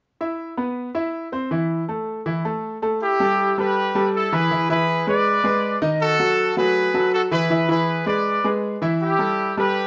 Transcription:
0.21 0.51 E4 medium
0.21 0.51 E5 medium
0.57 0.88 B3 medium
0.57 0.89 B4 medium
0.95 1.26 E4 medium
0.95 1.26 E5 medium
1.32 1.48 C4 medium
1.32 1.48 C5 medium
1.51 1.82 E3 medium
1.51 1.82 E4 medium
1.88 2.19 A3 medium
1.88 2.20 A4 medium
2.26 2.41 E3 medium
2.26 2.41 E4 medium
2.45 2.76 A3 medium
2.45 2.76 A4 medium
2.82 2.98 A3 medium
2.82 2.98 A4 medium
3.02 3.54 E4 medium
3.02 3.54 G4 medium
3.20 3.51 G3 medium
3.20 3.51 G4 medium
3.20 3.51 A4 medium
3.58 3.88 G3 medium
3.58 3.89 G4 medium
3.58 4.11 G4 medium
3.58 3.89 A4 medium
3.58 4.10 B4 medium
3.95 4.26 G3 medium
3.95 4.26 G4 medium
3.95 4.26 A4 medium
4.15 4.32 E4 medium
4.15 4.32 A4 medium
4.32 4.48 E3 medium
4.32 4.48 E4 medium
4.32 4.70 G#4 medium
4.32 4.70 B4 medium
4.32 4.48 E5 medium
4.51 4.66 E3 medium
4.51 4.67 E4 medium
4.51 4.67 E5 medium
4.69 5.00 E3 medium
4.69 5.01 E4 medium
4.69 5.05 G#4 medium
4.69 5.05 B4 medium
4.69 5.01 E5 medium
5.07 5.38 G#3 medium
5.07 5.38 G#4 medium
5.07 5.38 B4 medium
5.07 5.79 B4 medium
5.07 5.79 D5 medium
5.44 5.75 G#3 medium
5.44 5.75 G#4 medium
5.44 5.75 B4 medium
5.82 6.13 D#3 medium
5.82 6.13 D#4 medium
5.82 6.13 D#5 medium
6.02 6.54 F#4 medium
6.02 6.54 A4 loud
6.19 6.50 F#3 medium
6.19 6.50 F#4 medium
6.19 6.50 A4 medium
6.57 6.88 F#3 medium
6.57 6.88 A3 medium
6.57 6.88 F#4 medium
6.57 7.10 G#4 medium
6.57 7.10 B4 medium
6.94 7.25 F#3 medium
6.94 7.25 F#4 medium
6.94 7.25 A4 medium
7.14 7.23 F#4 medium
7.14 7.22 A4 medium
7.31 7.47 E3 medium
7.31 7.47 E4 medium
7.31 7.67 G#4 medium
7.31 7.67 B4 medium
7.31 7.47 E5 medium
7.50 7.66 E3 medium
7.50 7.66 E4 medium
7.50 7.66 E5 medium
7.69 8.00 E3 medium
7.69 8.00 E4 medium
7.69 8.05 G#4 medium
7.69 8.05 B4 medium
7.69 8.00 E5 medium
8.06 8.37 G#3 medium
8.06 8.37 G#4 medium
8.06 8.37 B4 medium
8.06 8.52 B4 medium
8.06 8.51 D5 medium
8.44 8.75 G#3 medium
8.44 8.75 G#4 medium
8.44 8.75 B4 medium
8.82 9.12 E3 medium
8.82 9.13 E4 medium
8.82 9.13 E5 medium
9.02 9.54 E4 medium
9.02 9.54 G4 medium
9.19 9.50 G3 medium
9.19 9.50 G4 medium
9.19 9.50 A4 medium
9.57 9.87 G3 medium
9.57 9.87 G4 medium
9.57 9.87 A4 medium
9.57 9.87 B4 medium

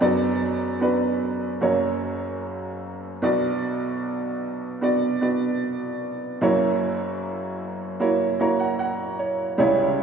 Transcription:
0.01 1.58 F#1 medium
0.01 1.58 F#2 medium
0.01 0.60 B3 medium
0.01 0.61 D4 medium
0.01 0.61 F#4 medium
0.01 0.61 D5 medium
0.80 1.40 B3 medium
0.80 1.41 D4 medium
0.80 1.41 F#4 medium
0.80 1.42 B4 medium
1.61 3.18 F#1 medium
1.61 3.18 F#2 medium
1.61 2.80 A#3 medium
1.61 2.81 C#4 medium
1.61 2.81 F#4 medium
1.61 2.81 C#5 medium
3.22 6.38 B1 medium
3.22 6.38 B2 medium
3.22 4.41 B3 medium
3.22 4.41 D4 medium
3.22 4.41 F#4 medium
3.22 4.42 D5 medium
4.81 5.11 B3 medium
4.81 5.12 D4 medium
4.81 5.12 F#4 medium
4.81 5.13 D5 medium
5.21 6.10 B3 medium
5.21 6.10 D4 medium
5.21 6.11 F#4 medium
5.21 6.11 D5 medium
6.41 9.55 F#1 medium
6.41 9.55 F#2 medium
6.41 7.59 A#3 medium
6.41 7.59 E4 medium
6.41 7.60 F#4 medium
6.41 7.60 C#5 medium
8.00 8.29 A#3 medium
8.00 8.30 E4 medium
8.00 8.30 F#4 medium
8.00 8.30 C#5 medium
8.39 9.28 A#3 medium
8.39 9.28 E4 medium
8.39 9.28 F#4 medium
8.39 9.18 C#5 medium
8.39 8.59 A#5 medium
8.60 8.78 F#5 medium
8.79 9.16 F#5 medium
9.19 9.56 C#5 medium
9.58 10.03 C#2 medium
9.58 10.03 C#3 medium
9.58 10.03 G3 medium
9.58 10.03 C#4 medium
9.58 10.03 E4 medium
9.58 10.03 C#5 medium

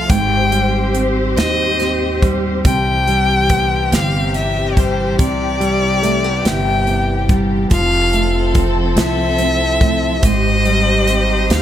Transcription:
0.00 0.18 A3 medium
0.00 0.93 C4 medium
0.00 0.12 F5 medium
0.08 1.33 G#1 loud
0.08 2.65 G#2 medium
0.08 2.62 C4 medium
0.08 2.62 G4 medium
0.08 2.62 C5 medium
0.08 0.95 G5 loud
0.08 kick loud
0.08 closed hi-hat medium
0.51 2.22 G3 medium
0.51 closed hi-hat soft
0.93 1.79 C4 soft
0.93 closed hi-hat medium
1.37 2.61 D#2 medium
1.37 2.74 D#4 medium
1.37 2.19 D#5 loud
1.37 snare loud
1.37 closed hi-hat medium
1.79 3.50 C4 medium
1.79 snare soft
1.79 closed hi-hat soft
2.22 3.07 G3 medium
2.22 kick medium
2.22 closed hi-hat soft
2.64 3.88 C2 loud
2.64 7.67 C3 medium
2.64 5.17 C3 medium
2.64 7.67 E3 medium
2.64 7.67 G4 medium
2.64 3.95 G5 loud
2.64 kick loud
2.64 closed hi-hat medium
3.08 4.76 G3 medium
3.08 closed hi-hat soft
3.49 4.35 B3 medium
3.49 kick loud
3.49 closed hi-hat medium
3.92 5.19 G1 medium
3.92 4.35 F5 loud
3.92 snare medium
3.92 closed hi-hat medium
4.34 4.79 E5 medium
4.34 closed hi-hat soft
4.77 5.59 G3 medium
4.77 5.20 C5 medium
4.77 kick medium
4.77 closed hi-hat soft
5.18 6.41 C2 medium
5.18 7.69 C3 medium
5.18 6.48 D5 loud
5.18 kick loud
5.18 closed hi-hat medium
5.60 7.27 G3 medium
5.60 closed hi-hat soft
6.02 6.24 A3 medium
6.02 closed hi-hat medium
6.24 6.86 B3 soft
6.45 7.67 G1 medium
6.45 8.96 E4 medium
6.45 7.30 G5 medium
6.45 snare loud
6.45 closed hi-hat medium
6.87 7.79 B3 medium
6.87 closed hi-hat soft
7.29 7.79 G3 medium
7.29 kick medium
7.29 closed hi-hat soft
7.69 8.93 F1 medium
7.69 10.23 F3 medium
7.69 10.20 F3 medium
7.69 10.20 C4 medium
7.69 10.20 A4 medium
7.69 8.52 F5 loud
7.69 kick loud
7.69 closed hi-hat medium
8.13 9.79 A3 medium
8.13 closed hi-hat soft
8.54 9.38 C4 medium
8.54 kick medium
8.54 closed hi-hat soft
8.96 10.19 C2 medium
8.96 10.32 E4 medium
8.96 10.26 E5 loud
8.96 snare loud
8.96 closed hi-hat medium
9.38 11.07 C4 medium
9.38 closed hi-hat soft
9.81 10.31 A3 medium
9.81 kick medium
9.81 closed hi-hat soft
10.23 11.46 G#1 medium
10.23 11.62 G#2 medium
10.23 11.62 C3 medium
10.23 11.62 G4 medium
10.23 11.62 C5 medium
10.23 11.54 D#5 loud
10.23 kick loud
10.23 closed hi-hat medium
10.65 11.62 G3 medium
10.65 closed hi-hat soft
11.07 11.62 C4 medium
11.07 closed hi-hat medium
11.50 11.62 D#2 medium
11.50 11.62 D#4 medium
11.50 11.62 F5 loud
11.50 snare loud
11.50 closed hi-hat medium

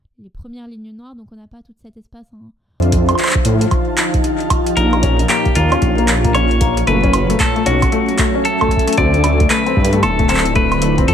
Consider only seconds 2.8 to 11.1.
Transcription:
2.80 3.14 F2 loud
2.80 4.76 F3 medium
2.80 3.51 F4 medium
2.80 3.52 C5 medium
2.80 closed hi-hat soft
2.92 kick loud
2.92 closed hi-hat medium
3.09 5.62 A5 medium
3.09 closed hi-hat medium
3.09 high woodblock medium
3.15 clap medium
3.15 closed hi-hat medium
3.15 high woodblock medium
3.20 6.87 F5 medium
3.20 clap medium
3.20 high woodblock soft
3.27 5.62 D#4 medium
3.27 clap medium
3.31 clap loud
3.35 kick loud
3.45 3.66 A2 loud
3.45 closed hi-hat medium
3.61 5.62 G4 medium
3.61 closed hi-hat medium
3.71 kick loud
3.71 closed hi-hat medium
3.71 high woodblock soft
3.98 clap loud
3.98 closed hi-hat medium
4.14 kick loud
4.14 closed hi-hat soft
4.24 closed hi-hat soft
4.40 closed hi-hat soft
4.50 kick loud
4.50 closed hi-hat medium
4.50 high woodblock medium
4.67 closed hi-hat soft
4.77 5.25 A#1 loud
4.77 6.87 A#2 medium
4.77 5.29 A#4 medium
4.77 closed hi-hat medium
4.93 4.99 A#3 medium
4.93 6.87 A#3 medium
4.93 closed hi-hat soft
4.93 high woodblock medium
4.99 5.17 C#4 medium
4.99 7.73 C#5 medium
5.03 kick loud
5.03 closed hi-hat medium
5.19 closed hi-hat soft
5.29 5.44 A#3 medium
5.29 5.56 G4 medium
5.29 clap loud
5.29 closed hi-hat soft
5.45 kick loud
5.45 closed hi-hat soft
5.54 5.76 D#2 loud
5.54 5.65 A#3 medium
5.54 6.87 F4 medium
5.54 6.37 F4 medium
5.54 closed hi-hat medium
5.72 5.81 C#4 medium
5.72 closed hi-hat medium
5.72 high woodblock medium
5.82 6.83 A#1 medium
5.82 kick loud
5.82 closed hi-hat soft
5.98 6.07 A#3 medium
5.98 closed hi-hat soft
6.08 clap loud
6.08 closed hi-hat medium
6.24 6.30 A#3 medium
6.24 kick loud
6.24 closed hi-hat soft
6.34 6.49 C#4 medium
6.34 6.83 C#5 loud
6.34 closed hi-hat soft
6.34 high woodblock soft
6.51 closed hi-hat soft
6.61 6.75 A#3 medium
6.61 kick loud
6.61 closed hi-hat medium
6.77 closed hi-hat soft
6.87 7.35 F#1 loud
6.87 8.98 F#3 medium
6.87 6.97 A3 medium
6.87 7.40 B4 loud
6.87 closed hi-hat soft
7.03 7.12 C#4 medium
7.03 kick loud
7.03 closed hi-hat soft
7.08 8.98 C#4 medium
7.13 closed hi-hat medium
7.13 high woodblock medium
7.30 7.39 A3 medium
7.30 closed hi-hat soft
7.40 7.67 A4 medium
7.40 kick loud
7.40 clap loud
7.40 closed hi-hat soft
7.56 7.62 A3 medium
7.56 closed hi-hat soft
7.62 7.87 B1 loud
7.62 7.81 C#4 medium
7.62 8.47 F#4 medium
7.62 9.83 A4 medium
7.62 closed hi-hat medium
7.82 9.83 E5 medium
7.82 8.98 G#5 medium
7.82 kick loud
7.82 closed hi-hat medium
7.82 high woodblock medium
7.92 8.07 A3 medium
7.92 closed hi-hat medium
8.09 closed hi-hat soft
8.18 8.28 A3 medium
8.18 kick loud
8.18 clap loud
8.18 closed hi-hat medium
8.35 8.44 C#4 medium
8.45 8.97 A4 loud
8.45 closed hi-hat medium
8.61 8.70 A3 medium
8.61 kick soft
8.61 closed hi-hat soft
8.61 high woodblock medium
8.68 kick medium
8.68 closed hi-hat soft
8.77 kick medium
8.77 closed hi-hat medium
8.87 8.93 A3 medium
8.87 closed hi-hat medium
8.93 closed hi-hat medium
8.97 9.46 D2 loud
8.97 11.08 D3 medium
8.97 9.12 C4 medium
8.97 9.50 D5 loud
8.97 kick loud
8.97 closed hi-hat medium
9.14 closed hi-hat soft
9.24 9.38 A3 medium
9.24 closed hi-hat medium
9.24 high woodblock medium
9.40 kick loud
9.40 closed hi-hat soft
9.50 9.60 A3 medium
9.50 10.03 B4 loud
9.50 clap loud
9.50 closed hi-hat medium
9.56 11.13 C4 medium
9.66 9.75 C4 medium
9.66 closed hi-hat soft
9.77 10.04 G2 loud
9.77 kick loud
9.85 closed hi-hat medium
9.93 10.02 A3 medium
9.93 11.08 E4 medium
9.93 11.13 F4 medium
9.93 11.08 D5 medium
9.93 closed hi-hat medium
10.03 11.04 D1 medium
10.03 10.28 A4 loud
10.03 closed hi-hat medium
10.03 high woodblock medium
10.19 10.25 A3 medium
10.19 kick loud
10.19 closed hi-hat soft
10.29 10.44 C4 medium
10.29 10.55 A4 medium
10.29 clap medium
10.29 closed hi-hat medium
10.35 clap medium
10.38 clap medium
10.45 closed hi-hat medium
10.55 10.70 A3 medium
10.55 11.05 B4 loud
10.55 kick loud
10.55 closed hi-hat soft
10.72 closed hi-hat soft
10.72 high woodblock medium
10.82 10.92 A3 medium
10.82 closed hi-hat medium
10.98 11.07 C4 medium
10.98 kick loud
10.98 closed hi-hat soft
11.08 11.13 F2 loud
11.08 11.13 F3 medium
11.08 11.13 A4 medium
11.08 closed hi-hat medium

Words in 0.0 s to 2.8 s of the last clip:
les premières lignes noires. Donc on n'a pas tout cet espace en,